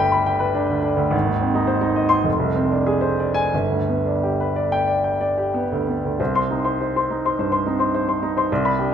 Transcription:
Already playing: G1 D2 D4 G4 B4 D5 B5
0.00 G5
0.12 B5
0.26 G5
0.40 B4
0.55 D4
0.69 D2
0.82 D4
0.97 D2
1.11 G#1
1.26 D#2
1.41 C4
1.55 D#4
1.67 C5
1.81 D#4
1.96 D#5
2.09 C6
2.24 F1
2.40 C2
2.56 C4
2.72 D4
2.87 G#4
3.01 C5
3.20 D5
3.34 G#5
3.54 G1
3.70 D2
3.89 B3
4.06 D4
4.23 G4
4.40 B4
4.56 D5
4.72 G5
4.87 D5
5.04 G5
5.21 D5
5.38 G4
5.54 B3
5.72 D2
5.88 B3
6.05 D2
6.20 C2 C5
6.35 C5 C6
6.50 C4 D#4
6.65 C5 C6
6.81 C5
6.96 C5 C6
7.10 D#4
7.25 C5 C6
7.39 G2 C5
7.52 C5 C6
7.66 C4 D#4
7.79 C5 C6
7.94 C5
8.08 C5 C6
8.23 D#4
8.37 C5 C6
8.52 C2 D5
8.65 D5 B5
8.79 D4 G4

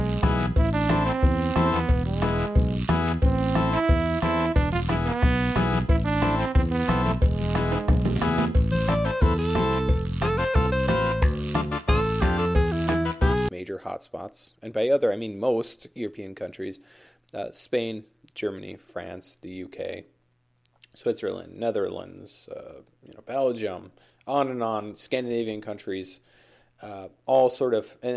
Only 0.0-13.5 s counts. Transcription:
Already playing: B1 G#3
0.23 B1 B3 E4 G#4, bombo low, bombo rim, high conga, low timbale, short guiro
0.39 high conga, short guiro
0.56 A1 E4, bombo low, cowbell, long guiro
0.73 D4
0.89 C4 E4 A4, bombo rim, high conga, short guiro
1.06 C4, short guiro
1.22 E2, bombo low, cowbell, high conga, low conga, long guiro
1.56 E2 C4 E4 A4, bombo rim, high conga, low timbale, short guiro
1.72 B3, high conga, short guiro
1.89 E1, bombo low, cowbell, high conga, long guiro
2.06 G#3
2.22 B3 E4 G#4, bombo rim, high conga, short guiro
2.39 short guiro
2.55 B1, bombo low, cowbell, high conga, low conga, long guiro
2.89 E2 B3 E4 G#4, bombo rim, high conga, low timbale, short guiro
3.06 short guiro
3.22 A1 C4, bombo low, cowbell, high conga, long guiro
3.55 C4 E4 A4, bombo rim, high conga, short guiro
3.73 E4, short guiro
3.89 E2, bombo low, cowbell, high conga, low conga, long guiro
4.22 E2 C4 E4 A4, bombo rim, high conga, short guiro
4.39 short guiro
4.55 E1 D4, bombo low, cowbell, high conga, low conga, long guiro
4.72 F4, high conga
4.88 B3 E4 G#4, bombo rim, high conga, short guiro
5.06 B3, short guiro
5.23 B1, bombo low, bombo rim, cowbell, high conga, low conga, long guiro
5.55 B1 B3 E4 G#4, bombo rim, high conga, low timbale, short guiro
5.72 high conga, short guiro
5.88 A1 E4, bombo low, cowbell, long guiro
6.05 D4
6.22 C4 E4 A4, bombo rim, high conga, short guiro
6.38 C4, short guiro
6.55 E2 C4, bombo low, cowbell, high conga, low conga, long guiro
6.71 B3
6.88 B1 C4 E4 A4, bombo rim, high conga, short guiro
7.05 A3, high conga, short guiro
7.22 E1 G#3, bombo low, cowbell, high conga, long guiro
7.39 high conga
7.54 B3 E4 G#4, bombo rim, high conga, short guiro
7.72 high timbale, short guiro
7.88 B1, bombo low, bombo rim, cowbell, high conga, low conga, high timbale, long guiro
8.05 high conga, low timbale
8.16 low conga
8.21 E2 B3 E4 G#4, bombo rim, low timbale, short guiro
8.27 low conga
8.38 low conga, low timbale, short guiro
8.55 A1, bombo low, cowbell, high conga, long guiro
8.72 C5, high conga
8.88 C4 E4 A4 D5, bombo rim, high conga, short guiro
9.05 C4 E4 A4 C5, short guiro
9.21 E2 C4 E4 A4 B4, bombo low, cowbell, high conga, low conga, long guiro
9.39 A4
9.55 C2 C4 E4 A4, bombo rim, high conga, low timbale, short guiro
9.72 short guiro
9.89 F1, bombo low, cowbell, high conga, long guiro
10.21 C4 F4 A4, bombo rim, high conga, short guiro
10.38 C4 F4 A4 C5, short guiro
10.55 C2 C4 F4 A4, bombo low, bombo rim, cowbell, high conga, low conga, long guiro
10.72 C5
10.88 A1 C4 F4 B4 C5, bombo rim, high conga, low timbale, short guiro
11.05 short guiro
11.22 D2, bombo low, cowbell, high conga, long guiro
11.55 D4 F4 A4, bombo rim, high conga, short guiro
11.71 D4 F4 A4, short guiro
11.88 A1 D4 F4 A4 C5, bombo low, bombo rim, cowbell, high conga, low conga, long guiro
12.21 F2 D4 F4 G4 A4, bombo low, bombo rim, high conga, low timbale, short guiro
12.38 A4, short guiro
12.55 E2 G#4, bombo low, cowbell, high conga, low conga, long guiro
12.72 E4
12.88 B3 E4 G#4, bombo rim, high conga, short guiro
13.05 B3 E4 B4, short guiro
13.21 B1 B3 E4 G#4, bombo low, cowbell, high conga, low conga, long guiro

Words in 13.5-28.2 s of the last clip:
major hotspots. And by other, I mean most European countries: uh, Spain, Germany, France, the UK, Switzerland, Netherlands, uh, you know, Belgium, on and on, Scandinavian countries uh, all sort of, and